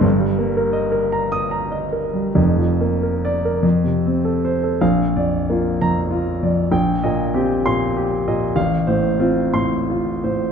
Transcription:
0.00 2.32 G1 medium
0.00 2.32 G2 medium
0.19 0.48 G3 soft
0.39 0.67 A#3 medium
0.57 0.86 A#4 medium
0.73 1.04 D#5 medium
0.92 1.24 A#4 medium
1.12 1.44 A#5 medium
1.32 1.64 D#6 medium
1.51 1.85 A#5 medium
1.72 2.06 D#5 medium
1.92 2.28 A#4 soft
2.13 2.36 G3 soft
2.35 3.59 F1 medium
2.35 3.59 F2 medium
2.58 2.93 F3 soft
2.81 3.15 A#3 soft
3.03 3.36 A#4 soft
3.25 3.56 D5 medium
3.45 3.65 A#4 soft
3.63 4.77 F2 medium
3.84 4.16 C3 soft
4.06 4.37 C4 soft
4.25 4.57 A4 soft
4.45 4.75 C5 medium
4.63 4.81 A4 soft
4.81 6.70 A#1 medium
4.81 5.35 F5 medium
5.16 5.69 F2 soft
5.16 5.69 D5 medium
5.50 6.00 A#3 soft
5.50 6.01 F4 soft
5.81 6.31 F2 soft
5.81 6.31 A#5 medium
6.11 6.61 F4 soft
6.43 6.73 F2 soft
6.43 6.73 D5 soft
6.72 8.50 A#1 medium
6.72 7.20 G5 medium
7.04 7.52 A#2 medium
7.04 7.51 D#5 medium
7.34 7.82 C4 medium
7.34 7.82 G4 medium
7.66 8.13 A#2 medium
7.66 8.13 C6 medium
7.97 8.44 G4 medium
8.28 8.57 A#2 soft
8.28 8.57 D#5 soft
8.56 10.52 A1 medium
8.56 9.06 F5 medium
8.87 9.39 A2 medium
8.87 9.39 C5 medium
9.20 9.74 C4 medium
9.20 9.74 F4 medium
9.53 10.08 A2 soft
9.53 10.08 C6 medium
9.90 10.44 F4 soft
10.24 10.52 A2 soft
10.24 10.52 C5 soft

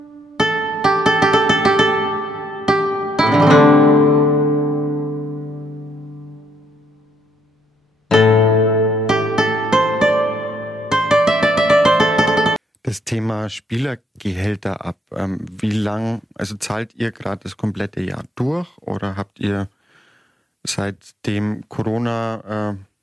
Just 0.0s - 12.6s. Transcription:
0.00 0.70 D4 soft
0.40 1.05 A4 medium
0.84 1.22 G4 medium
1.06 1.33 A4 medium
1.22 1.65 G4 medium
1.33 1.49 A4 medium
1.49 1.78 A4 medium
1.65 2.68 G4 medium
1.79 3.69 A4 medium
2.68 4.72 G4 medium
3.19 5.45 E4 medium
3.23 3.46 A2 soft
3.27 3.57 C3 soft
3.32 3.53 D3 soft
3.32 3.57 E3 soft
3.40 6.49 G3 soft
3.40 6.31 A3 soft
3.47 6.32 D3 soft
3.47 6.07 C4 soft
3.47 5.93 D4 soft
8.11 10.89 A2 soft
8.11 9.38 A4 medium
9.09 11.13 G4 medium
9.38 11.28 A4 medium
9.72 10.56 C5 medium
10.01 10.56 D5 medium
10.56 10.92 C5 medium
10.92 11.85 C5 medium
11.11 11.42 D5 medium
11.27 11.57 E5 medium
11.43 11.69 D5 medium
11.57 12.56 E5 medium
11.70 12.56 D5 medium
11.85 12.56 C5 medium
12.00 12.18 A4 medium
12.18 12.27 A4 medium
12.27 12.37 A4 soft
12.37 12.45 A4 soft
12.46 12.56 A4 soft

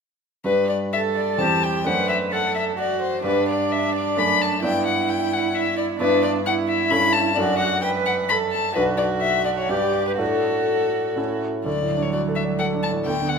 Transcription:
0.44 1.36 G2 soft
0.44 1.37 G3 soft
0.44 1.37 D4 soft
0.44 0.68 B4 medium
0.44 1.37 B4 soft
0.69 0.77 D5 soft
0.93 1.42 A4 soft
0.93 1.01 E5 medium
1.16 1.41 D5 medium
1.38 1.83 E2 soft
1.38 1.84 G3 soft
1.38 1.84 C4 soft
1.38 1.86 G4 soft
1.38 1.84 C5 soft
1.38 1.65 A5 medium
1.63 1.88 G5 medium
1.84 3.21 F#2 soft
1.84 3.21 A3 soft
1.84 3.21 D4 soft
1.84 2.33 B4 soft
1.84 3.22 C5 soft
1.84 2.09 F#5 medium
2.09 2.17 E5 soft
2.32 2.78 A4 soft
2.32 2.55 F#5 medium
2.55 2.63 E5 soft
2.79 3.25 F#4 soft
2.79 3.02 D5 medium
3.03 3.25 C5 medium
3.24 4.14 G2 soft
3.24 4.14 G3 soft
3.24 4.14 D4 soft
3.24 4.61 D4 soft
3.24 4.14 B4 soft
3.24 3.48 B4 medium
3.49 3.74 D5 medium
3.73 3.95 E5 medium
3.96 4.20 D5 medium
4.16 4.61 F#2 soft
4.16 4.61 A3 soft
4.16 4.62 D4 soft
4.16 4.62 D5 soft
4.16 4.43 B5 medium
4.42 4.63 A5 medium
4.63 5.96 G2 soft
4.63 5.96 B3 soft
4.63 5.97 D4 soft
4.63 5.98 E4 soft
4.63 5.97 D5 soft
4.63 4.86 G5 medium
4.87 5.12 F#5 medium
5.10 5.35 G5 medium
5.33 5.57 F#5 medium
5.55 5.77 E5 medium
5.78 5.86 D5 medium
6.00 6.88 G2 soft
6.00 6.89 B3 soft
6.00 6.45 D4 soft
6.00 6.89 E4 soft
6.00 6.23 B4 medium
6.00 6.89 D5 soft
6.24 6.32 D5 medium
6.46 7.36 E4 medium
6.46 6.54 F#5 medium
6.68 6.92 E5 medium
6.91 7.36 G2 soft
6.91 7.36 C#4 soft
6.91 7.36 E4 soft
6.91 7.36 A4 soft
6.91 7.15 B5 medium
7.13 7.37 A5 medium
7.36 8.73 F#2 soft
7.36 8.73 D4 soft
7.36 8.73 F#4 soft
7.36 7.83 F#4 medium
7.36 8.73 A4 soft
7.36 7.59 D5 medium
7.59 7.81 F#5 medium
7.82 8.32 B4 medium
7.82 7.90 G5 medium
8.06 8.14 F#5 medium
8.29 8.77 A4 soft
8.29 8.37 B5 medium
8.52 8.74 A5 medium
8.75 9.67 B1 soft
8.75 9.68 D4 soft
8.75 9.68 F#4 soft
8.75 9.72 F#4 medium
8.75 8.83 B4 medium
8.75 9.68 B4 soft
8.98 9.06 D5 medium
9.21 9.45 E5 medium
9.46 9.51 D5 medium
9.58 9.70 C#5 medium
9.69 10.17 G2 soft
9.69 10.16 D4 soft
9.69 10.18 G4 soft
9.69 10.19 G4 soft
9.69 10.18 B4 soft
9.69 10.06 D5 medium
10.07 10.12 B4 soft
10.17 11.14 A2 soft
10.17 11.14 D4 soft
10.17 11.14 F#4 soft
10.17 11.40 F#4 soft
10.17 11.39 A4 medium
10.17 11.15 A4 soft
11.16 11.64 A2 soft
11.16 11.64 C#4 soft
11.16 11.64 E4 soft
11.16 11.65 A4 soft
11.66 13.02 D2 soft
11.66 13.02 F#3 soft
11.66 12.04 D5 soft
11.82 12.07 A2 soft
11.97 12.22 D4 soft
12.02 12.12 C#5 soft
12.13 12.38 F#4 soft
12.13 12.21 D5 medium
12.28 12.53 A4 soft
12.36 12.44 E5 soft
12.45 12.69 D5 soft
12.59 12.84 A4 soft
12.59 12.67 F#5 medium
12.74 13.00 D4 soft
12.83 12.91 A5 medium
12.91 13.06 A2 soft
13.06 13.39 D2 soft
13.06 13.39 B3 soft
13.06 13.31 G5 medium
13.22 13.39 D3 soft
13.29 13.39 F#5 medium

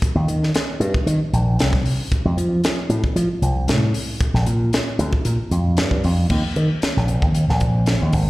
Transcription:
0.02 muted slap bass stroke soft
0.02 kick loud
0.02 closed hi-hat medium
0.15 0.26 D#2 medium
0.28 0.51 D#3 medium
0.28 closed hi-hat medium
0.43 snare soft
0.54 snare loud
0.54 closed hi-hat medium
0.80 0.92 G2 medium
0.80 closed hi-hat medium
0.94 kick medium
1.06 1.18 D#3 medium
1.06 closed hi-hat medium
1.33 1.59 A#1 medium
1.33 closed hi-hat medium
1.59 1.82 C2 medium
1.59 snare loud
1.59 closed hi-hat medium
1.73 kick medium
1.73 snare soft
1.85 open hi-hat medium
2.12 muted slap bass stroke soft
2.12 kick medium
2.12 closed hi-hat medium
2.25 2.36 F2 medium
2.37 2.60 F3 medium
2.37 closed hi-hat medium
2.64 snare loud
2.64 closed hi-hat medium
2.89 3.01 A2 medium
2.89 closed hi-hat medium
3.04 kick medium
3.16 3.28 F3 medium
3.16 closed hi-hat medium
3.42 3.69 C2 medium
3.42 closed hi-hat medium
3.68 3.91 A2 medium
3.68 snare loud
3.68 closed hi-hat medium
3.94 open hi-hat medium
4.20 muted slap bass stroke soft
4.20 kick loud
4.20 closed hi-hat medium
4.34 4.45 A#1 medium
4.34 snare soft
4.46 4.69 A#2 medium
4.46 closed hi-hat medium
4.73 snare loud
4.73 closed hi-hat medium
4.99 5.11 D2 medium
4.99 closed hi-hat medium
5.13 kick medium
5.25 5.37 A#2 medium
5.25 closed hi-hat medium
5.51 5.77 F2 medium
5.51 closed hi-hat medium
5.77 6.01 G2 medium
5.77 snare loud
5.77 closed hi-hat medium
5.91 kick medium
6.04 6.28 F2 medium
6.04 open hi-hat medium
6.30 6.42 D#2 medium
6.30 kick medium
6.30 crash medium
6.56 6.68 D#3 medium
6.56 closed hi-hat medium
6.82 muted slap bass stroke soft
6.82 snare loud
6.82 closed hi-hat medium
6.97 7.23 A#1 medium
6.97 snare soft
7.08 closed hi-hat medium
7.22 7.45 D#2 medium
7.22 kick medium
7.35 closed hi-hat medium
7.49 7.95 A#1 medium
7.49 snare soft
7.60 kick medium
7.60 closed hi-hat medium
7.86 snare medium
7.86 closed hi-hat medium
8.02 8.12 D#2 medium
8.13 8.29 G#1 medium
8.13 kick medium
8.13 open hi-hat medium

